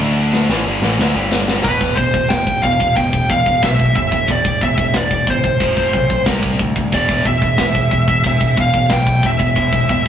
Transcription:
0.00 picked electric bass D2, distorted electric guitar D3 A3 D4
0.33 snare
0.49 picked electric bass A1, distorted electric guitar A2 E3, snare
0.66 picked electric bass G1, distorted electric guitar G2 D3
0.81 picked electric bass A1, distorted electric guitar A2 E3, snare
0.98 picked electric bass D2, distorted electric guitar D3 A3, snare
1.14 picked electric bass G1, distorted electric guitar G2 D3 G3
1.32 snare
1.48 snare
1.63 picked electric bass E1, distorted electric guitar E2 B2 E3, lead electric guitar B4, kick, crash
1.81 kick
1.97 picked electric bass E1, distorted electric guitar E2 B2, lead electric guitar C5, kick
2.14 distorted electric guitar E2 B2, kick
2.29 picked electric bass E1, distorted electric guitar E2 B2, lead electric guitar G5, kick, snare, ride bell
2.47 kick
2.62 picked electric bass E1, distorted electric guitar E2 B2, lead electric guitar F5, kick
2.80 distorted electric guitar E2 B2, kick
2.96 picked electric bass E1, distorted electric guitar E2 B2, lead electric guitar G5, kick, ride bell
3.13 kick
3.29 picked electric bass E1, distorted electric guitar E2 B2, lead electric guitar F5, kick
3.46 distorted electric guitar E2 B2, kick
3.62 picked electric bass B1, distorted electric guitar E2 B2, lead electric guitar E5, kick, snare, ride bell
3.79 kick
3.95 picked electric bass E1, distorted electric guitar E2 B2, lead electric guitar E5, kick
4.11 distorted electric guitar E2 B2, kick
4.27 picked electric bass E1, distorted electric guitar E2 B2, kick, ride bell
4.31 lead electric guitar D5
4.45 kick
4.61 picked electric bass E1, distorted electric guitar E2 B2, lead electric guitar E5, kick
4.77 distorted electric guitar E2 B2, kick
4.94 picked electric bass E1, distorted electric guitar E2 B2, lead electric guitar D5, kick, snare, ride bell
5.11 kick
5.27 picked electric bass G1, distorted electric guitar E2 B2, lead electric guitar C5, kick
5.44 distorted electric guitar E2 B2, kick
5.60 picked electric bass F1, distorted electric guitar F2 C3 F3, kick, ride bell
5.77 kick
5.93 picked electric bass B1, distorted electric guitar F2 C3, kick
6.10 distorted electric guitar F2 C3, kick
6.26 picked electric bass C2, distorted electric guitar C3 G3 C4, kick, snare, ride bell
6.43 kick
6.59 picked electric bass D2, distorted electric guitar C3 G3, kick
6.76 distorted electric guitar C3 G3, kick
6.92 picked electric bass E1, distorted electric guitar E2 B2 E3, lead electric guitar D5, kick, ride bell
7.09 kick
7.25 picked electric bass E1, distorted electric guitar E2 B2, lead electric guitar E5, kick
7.42 distorted electric guitar E2 B2, kick
7.58 picked electric bass E1, distorted electric guitar E2 B2, kick, snare, ride bell
7.75 kick
7.91 picked electric bass E1, distorted electric guitar E2 B2, kick
8.08 distorted electric guitar E2 B2, kick
8.24 picked electric bass E1, distorted electric guitar E2 B2, lead electric guitar E5, kick, ride bell
8.41 kick
8.56 picked electric bass E1, distorted electric guitar E2 B2, kick
8.60 lead electric guitar F5
8.73 distorted electric guitar E2 B2, kick
8.90 picked electric bass B1, distorted electric guitar E2 B2, lead electric guitar G5, kick, snare, ride bell
9.07 kick
9.23 picked electric bass E1, distorted electric guitar E2 B2, lead electric guitar E5, kick
9.39 distorted electric guitar E2 B2, kick
9.55 picked electric bass E1, distorted electric guitar E2 B2, kick, ride bell
9.73 kick
9.89 picked electric bass E1, distorted electric guitar E2 B2, lead electric guitar E5, kick

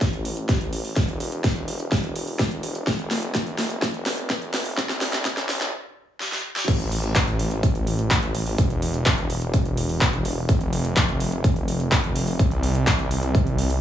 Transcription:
Already playing: detuned saw bass A1
0.01 kick, snare, closed hi-hat
0.13 closed hi-hat
0.25 open hi-hat
0.37 closed hi-hat
0.49 kick, snare, closed hi-hat
0.61 closed hi-hat
0.73 open hi-hat
0.85 open hi-hat
0.96 detuned saw bass E1, kick, snare, closed hi-hat
1.08 closed hi-hat
1.20 open hi-hat
1.32 closed hi-hat
1.44 kick, snare, closed hi-hat
1.56 closed hi-hat
1.68 open hi-hat
1.80 closed hi-hat
1.92 kick, snare, closed hi-hat
2.04 closed hi-hat
2.16 open hi-hat
2.27 open hi-hat
2.39 kick, snare, closed hi-hat
2.51 closed hi-hat
2.63 open hi-hat
2.75 closed hi-hat
2.87 detuned saw bass F1, kick, snare, closed hi-hat
2.99 closed hi-hat
3.11 snare, open hi-hat
3.23 closed hi-hat
3.35 kick, snare, closed hi-hat
3.47 closed hi-hat
3.58 snare, open hi-hat
3.70 closed hi-hat
3.82 kick, snare, closed hi-hat
3.94 closed hi-hat
4.06 snare, open hi-hat
4.18 closed hi-hat
4.30 kick, snare, closed hi-hat
4.42 closed hi-hat
4.54 snare, open hi-hat
4.66 open hi-hat
4.77 detuned saw bass C2, kick, snare, closed hi-hat
4.89 snare, closed hi-hat
5.01 snare, open hi-hat
5.13 snare, closed hi-hat
5.25 kick, snare, closed hi-hat
5.37 snare, closed hi-hat
5.49 snare, open hi-hat
5.61 snare, closed hi-hat
6.20 snare
6.32 snare
6.56 snare
6.68 detuned saw bass A1, kick, closed hi-hat, crash
6.80 closed hi-hat
6.92 open hi-hat
7.04 closed hi-hat
7.15 kick, clap, closed hi-hat
7.28 closed hi-hat
7.39 open hi-hat
7.51 closed hi-hat
7.63 kick, closed hi-hat
7.75 closed hi-hat
7.87 open hi-hat
7.99 closed hi-hat
8.11 kick, clap, closed hi-hat
8.23 closed hi-hat
8.35 open hi-hat
8.46 open hi-hat
8.58 detuned saw bass E1, kick, closed hi-hat
8.70 closed hi-hat
8.82 open hi-hat
8.94 closed hi-hat
9.06 kick, clap, closed hi-hat
9.18 closed hi-hat
9.30 open hi-hat
9.42 closed hi-hat
9.54 kick, closed hi-hat
9.66 closed hi-hat
9.77 open hi-hat
9.89 open hi-hat
10.01 kick, clap, closed hi-hat
10.13 closed hi-hat
10.25 open hi-hat
10.49 detuned saw bass F1, kick, closed hi-hat
10.61 closed hi-hat
10.73 open hi-hat
10.85 closed hi-hat
10.96 kick, clap, closed hi-hat
11.09 closed hi-hat
11.20 open hi-hat
11.32 closed hi-hat
11.44 kick, closed hi-hat
11.56 closed hi-hat
11.68 open hi-hat
11.80 closed hi-hat
11.92 kick, clap, closed hi-hat
12.04 closed hi-hat
12.16 open hi-hat
12.28 open hi-hat
12.39 detuned saw bass C2, kick, closed hi-hat
12.51 closed hi-hat
12.63 open hi-hat
12.75 closed hi-hat
12.87 kick, clap, closed hi-hat
12.99 closed hi-hat
13.11 open hi-hat
13.23 closed hi-hat
13.35 kick, closed hi-hat
13.47 closed hi-hat
13.58 open hi-hat
13.70 open hi-hat

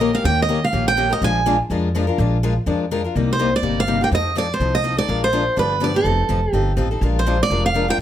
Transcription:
Already playing: upright bass A#1, steel-string acoustic guitar D#5
0.00 steel-string acoustic guitar D#3 A#3 C#4 G4 A#4
0.14 steel-string acoustic guitar C#4 G4 F5
0.24 upright bass D#2, steel-string acoustic guitar D#3 A#3 C#4 G4 A#4 G5
0.42 steel-string acoustic guitar D#5
0.49 steel-string acoustic guitar D#3 A#3 C#4 G4 A#4
0.64 steel-string acoustic guitar F5
0.73 upright bass A#1, steel-string acoustic guitar D#3 A#3 C#4 G4 A#4
0.88 steel-string acoustic guitar G5
0.97 steel-string acoustic guitar D#3 A#3 C#4 G4 A#4
1.10 steel-string acoustic guitar C#4 G4 A#4 D#5
1.22 upright bass A#1, steel-string acoustic guitar F3 G#3 D4 F4 A#4 G#5
1.46 steel-string acoustic guitar F3 G#3 D4 F4 A#4
1.70 upright bass F2, steel-string acoustic guitar F3 G#3 D4 F4 A#4
1.95 steel-string acoustic guitar F3 G#3 D4 F4 A#4
2.07 steel-string acoustic guitar D4 F4 A#4
2.18 upright bass A#1, steel-string acoustic guitar F3 G#3 D4 F4 A#4
2.43 steel-string acoustic guitar F3 G#3 D4 F4 A#4
2.66 upright bass F2, steel-string acoustic guitar F3 G#3 D4 F4 A#4
2.91 steel-string acoustic guitar F3 G#3 D4 F4 A#4
3.04 steel-string acoustic guitar D4 F4 A#4
3.15 upright bass C2, steel-string acoustic guitar C3 G3 A#3 D#4 G4
3.33 steel-string acoustic guitar C5
3.39 steel-string acoustic guitar C3 G3 A#3 D#4 G4
3.56 steel-string acoustic guitar D5
3.63 upright bass G1, steel-string acoustic guitar C3 G3 A#3 D#4 G4
3.80 steel-string acoustic guitar F5
3.87 steel-string acoustic guitar C3 G3 A#3 D#4 G4
4.01 steel-string acoustic guitar A#3 D#4 G4 G5
4.11 upright bass F2, steel-string acoustic guitar F3 C4 D#4 A4 D#5
4.35 steel-string acoustic guitar F3 C4 D#4 A4 D5
4.54 steel-string acoustic guitar C5
4.59 upright bass C2, steel-string acoustic guitar F3 C4 D#4 A4
4.75 steel-string acoustic guitar D#5
4.84 steel-string acoustic guitar F3 C4 D#4 A4
4.97 steel-string acoustic guitar C4 D#4 A4 D5
5.08 upright bass A#1, steel-string acoustic guitar F3 G#3 D4 F4 A#4
5.24 steel-string acoustic guitar C5
5.33 steel-string acoustic guitar F3 G#3 D4 F4 A#4
5.56 upright bass G1, steel-string acoustic guitar D3 F3 B3 D4 G4 B4
5.80 steel-string acoustic guitar D3 F3 B3 D4 G4 D5
5.94 steel-string acoustic guitar B3 D4 G4 A4
6.04 upright bass F1, steel-string acoustic guitar F3 C4 D#4 A4
6.29 upright bass F1, steel-string acoustic guitar F3 C4 D#4 A4
6.53 upright bass G1, steel-string acoustic guitar F3 C4 D#4 G4 A4
6.77 upright bass A1, steel-string acoustic guitar F3 C4 D#4 A4
6.91 steel-string acoustic guitar C4 D#4 A4
7.01 upright bass A#1, steel-string acoustic guitar F3 G#3 D4 F4 A#4
7.19 steel-string acoustic guitar C5
7.26 steel-string acoustic guitar F3 G#3 D4 F4 A#4
7.43 steel-string acoustic guitar D5
7.50 upright bass F1, steel-string acoustic guitar F3 G#3 D4 F4 A#4
7.66 steel-string acoustic guitar F5
7.74 steel-string acoustic guitar F3 G#3 D4 F4 A#4
7.88 steel-string acoustic guitar D4 F4 A#4 G5
7.98 upright bass A#1

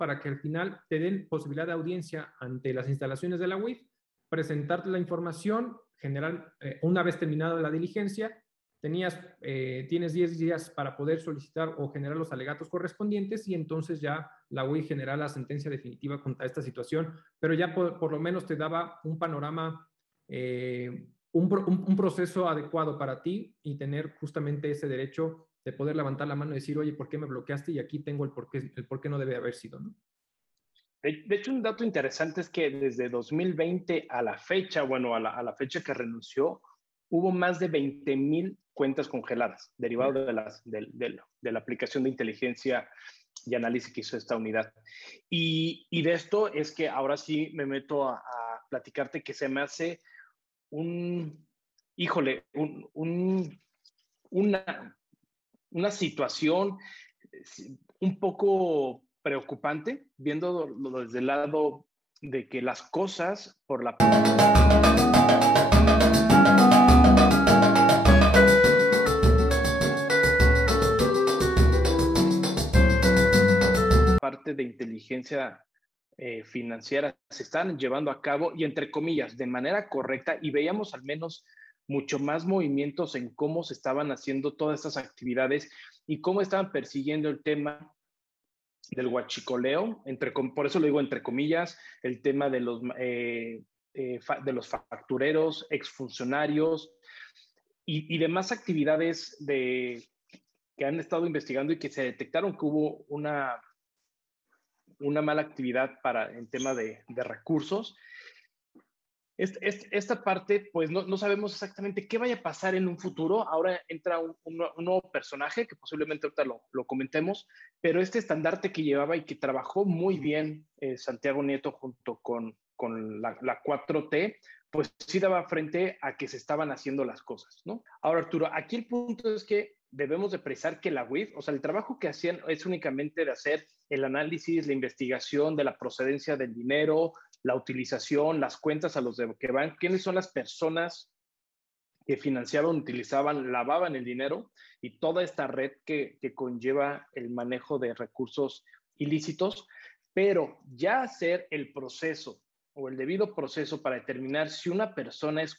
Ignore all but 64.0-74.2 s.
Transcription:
Already playing: nylon-string guitar A2, clarinet A3
64.12 nylon-string guitar G#3 C#4 E4, pandeiro, tamborim, shaker
64.25 pandeiro
64.38 nylon-string guitar G#3 C#4 E4, clarinet G#3, pandeiro, tamborim, low agogo, shaker
64.55 nylon-string guitar E3, pandeiro, high agogo, shaker, surdo
64.70 nylon-string guitar G#3 C#4 E4, pandeiro, tamborim, shaker
64.84 clarinet A3, pandeiro, tamborim, high agogo, shaker
64.97 clarinet B3, pandeiro, shaker
65.14 nylon-string guitar A2 G#3 C#4 E4, pandeiro, tamborim, low agogo, shaker, surdo
65.29 pandeiro, tamborim, shaker
65.41 pandeiro, low agogo, shaker
65.56 pandeiro, tamborim, shaker
65.72 nylon-string guitar E3 G#3 C#4 E4, clarinet A3, pandeiro, tamborim, high agogo, shaker, surdo
65.87 pandeiro, tamborim, high agogo, shaker
66.00 nylon-string guitar G#3 C#4 E4, pandeiro, tamborim, shaker
66.14 pandeiro, shaker
66.30 nylon-string guitar C#3 G3 B3 E4, clarinet C#4, pandeiro, low agogo, shaker, surdo
66.45 nylon-string guitar G3 B3 E4, pandeiro, tamborim, shaker
66.58 clarinet B3, pandeiro, shaker
66.72 pandeiro, tamborim, low agogo, shaker
66.88 nylon-string guitar C#3, pandeiro, high agogo, shaker, surdo
67.04 nylon-string guitar G3 B3 E4, pandeiro, tamborim, shaker
67.17 clarinet B3, pandeiro, tamborim, high agogo
67.31 clarinet C#4, pandeiro, shaker
67.46 nylon-string guitar A2 G3 C#4 E4, pandeiro, tamborim, low agogo, shaker, surdo
67.62 pandeiro, tamborim, shaker
67.75 pandeiro, low agogo
67.89 pandeiro, tamborim, shaker
68.04 nylon-string guitar E3 G3 C#4 E4, clarinet C#5, pandeiro, tamborim, high agogo, shaker, surdo
68.21 pandeiro, tamborim, high agogo, shaker
68.33 nylon-string guitar G3 C#4 E4, clarinet B4, pandeiro, tamborim, shaker
68.48 pandeiro, shaker
68.63 nylon-string guitar D3 A3 C#4 F#4, pandeiro, shaker, surdo
68.78 nylon-string guitar A3 C#4 F#4, pandeiro, shaker
68.91 nylon-string guitar A3 C#4 F#4, pandeiro, shaker
69.06 clarinet A4, pandeiro, shaker, surdo
69.22 nylon-string guitar A2, pandeiro, shaker, surdo
69.38 nylon-string guitar A3 C#4 F#4, pandeiro, shaker
69.51 clarinet C#5, pandeiro, shaker
69.65 pandeiro, shaker, surdo
69.81 nylon-string guitar D3 A3 C#4 F#4, pandeiro, shaker, surdo
69.97 pandeiro, shaker
70.10 clarinet B4, pandeiro
70.23 pandeiro, shaker, surdo
70.40 nylon-string guitar A2 A3 C#4 F#4, pandeiro, shaker, surdo
70.55 pandeiro, shaker
70.68 nylon-string guitar A3 C#4 F#4, clarinet A4, pandeiro, shaker
70.82 pandeiro, shaker, surdo
70.98 nylon-string guitar A3 C4 G4 B4, clarinet G4, pandeiro, shaker, surdo
71.14 nylon-string guitar C4 G4 B4, pandeiro, shaker
71.27 pandeiro, shaker
71.40 clarinet F#4, pandeiro, shaker, surdo
71.57 nylon-string guitar E3, pandeiro, shaker, surdo
71.72 nylon-string guitar C4 G4 B4, pandeiro, shaker
71.81 clarinet F#4, pandeiro
71.87 clarinet E4
71.99 pandeiro, shaker, surdo
72.15 nylon-string guitar D3 F#3 C4 E4, pandeiro, shaker, surdo
72.31 pandeiro, shaker
72.43 pandeiro
72.57 pandeiro, shaker, surdo
72.74 nylon-string guitar A2 F#3 C4 E4, clarinet C5, pandeiro, shaker, surdo
72.89 pandeiro, shaker
73.02 nylon-string guitar F#3 C4 E4, clarinet B4, pandeiro, shaker
73.16 pandeiro, shaker, surdo
73.32 nylon-string guitar G2 F#3 B3 D4, pandeiro, shaker, surdo
73.48 nylon-string guitar F#3 B3 D4, pandeiro, shaker
73.60 nylon-string guitar F#3 B3 D4, pandeiro, surdo
73.75 clarinet A4, pandeiro, shaker, surdo
73.91 nylon-string guitar D3, pandeiro, shaker, surdo
74.06 nylon-string guitar F#3 B3 D4, pandeiro, shaker

